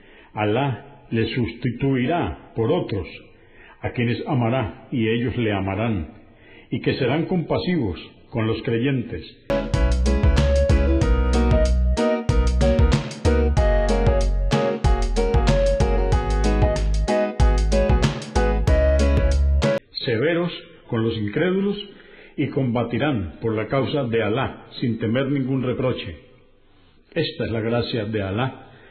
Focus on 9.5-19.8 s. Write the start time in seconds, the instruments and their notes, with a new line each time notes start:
Already playing: steel-string acoustic guitar G#3 C#4 E4 B4, impact
9.74 sub bass B1, grand piano C#4 E4 B4, kick, closed hi-hat
9.92 closed hi-hat
10.05 steel-string acoustic guitar G#3 C#4 E4 B4, closed hi-hat
10.23 sub bass C#2, grand piano C#4 E4 B4, kick
10.37 soft synth lead C#5, cross-stick, snare, clap, closed hi-hat
10.56 closed hi-hat
10.69 sub bass C#2, steel-string acoustic guitar G#3 C#4 E4 B4, grand piano C#4 E4 B4, kick, closed hi-hat
10.87 steel-string acoustic guitar G#3 C#4 E4 B4
11.01 sub bass B1, grand piano B3 D#4 A#4, kick, closed hi-hat
11.33 steel-string acoustic guitar A#3 D#4 F#4 A#4, closed hi-hat
11.51 grand piano B3 D#4 A#4, soft synth lead D#5, kick
11.65 closed hi-hat
11.97 steel-string acoustic guitar A#3 D#4 F#4 A#4, grand piano B3 D#4 A#4, soft synth lead D#5, closed hi-hat
12.29 sub bass B1, grand piano B3 D#4 A#4, kick, closed hi-hat
12.47 closed hi-hat
12.61 steel-string acoustic guitar A#3 D#4 F#4 A#4, soft synth lead C#5, snare, closed hi-hat
12.79 sub bass C#2, grand piano B3 D#4 A#4, kick
12.92 cross-stick, snare, clap, closed hi-hat
13.11 closed hi-hat
13.24 sub bass C#2, steel-string acoustic guitar A#3 D#4 F#4 A#4, grand piano B3 D#4 A#4, soft synth lead B4, closed hi-hat
13.57 sub bass F#1, grand piano A#3 F#4 G#4, soft synth lead D#5, kick, closed hi-hat
13.88 steel-string acoustic guitar G#3 C#4 F#4 A#4, closed hi-hat
14.06 grand piano A#3 F#4 G#4, soft synth lead C#5, kick
14.21 closed hi-hat
14.52 steel-string acoustic guitar G#3 C#4 F#4 A#4, grand piano A#3 F#4 G#4, soft synth lead C#5, snare, clap, closed hi-hat
14.84 sub bass E1, grand piano A#3 F#4 G#4, kick, closed hi-hat
15.02 closed hi-hat
15.16 steel-string acoustic guitar G#3 C#4 F#4 A#4, closed hi-hat
15.34 sub bass F#1, grand piano A#3 F#4 G#4, kick
15.48 soft synth lead C#5, cross-stick, snare, clap, closed hi-hat
15.66 closed hi-hat
15.80 sub bass F#1, steel-string acoustic guitar G#3 C#4 F#4 A#4, grand piano A#3 F#4 G#4, kick, closed hi-hat
15.98 steel-string acoustic guitar G#3 C#4 F#4 A#4
16.12 sub bass G#1, grand piano B3 F#4 G#4, kick, closed hi-hat
16.30 closed hi-hat
16.43 steel-string acoustic guitar G#3 D#4 F#4 B4, closed hi-hat
16.62 grand piano B3 F#4 G#4, soft synth lead D#5, kick
16.76 cross-stick, closed hi-hat
16.94 closed hi-hat
17.07 steel-string acoustic guitar G#3 D#4 F#4 B4, grand piano B3 F#4 G#4, soft synth lead D#5, closed hi-hat
17.40 sub bass G#1, grand piano B3 F#4 G#4, kick, closed hi-hat
17.58 closed hi-hat
17.71 steel-string acoustic guitar G#3 D#4 F#4 B4, soft synth lead C#5, closed hi-hat
17.89 sub bass A#1, grand piano B3 F#4 G#4, kick
18.03 cross-stick, snare, clap, closed hi-hat
18.22 closed hi-hat
18.35 sub bass G#1, steel-string acoustic guitar G#3 D#4 F#4 B4, grand piano B3 F#4 G#4, soft synth lead B4, closed hi-hat
18.67 sub bass C#2, grand piano C#4 E4 B4, soft synth lead D#5, kick, closed hi-hat, high bongo
18.99 steel-string acoustic guitar G#3 C#4 E4 B4, closed hi-hat
19.17 grand piano C#4 E4 B4, soft synth lead C#5, kick, high bongo
19.31 closed hi-hat
19.62 steel-string acoustic guitar G#3 C#4 E4 B4, grand piano C#4 E4 B4, soft synth lead C#5, snare, clap, closed hi-hat, high bongo, low bongo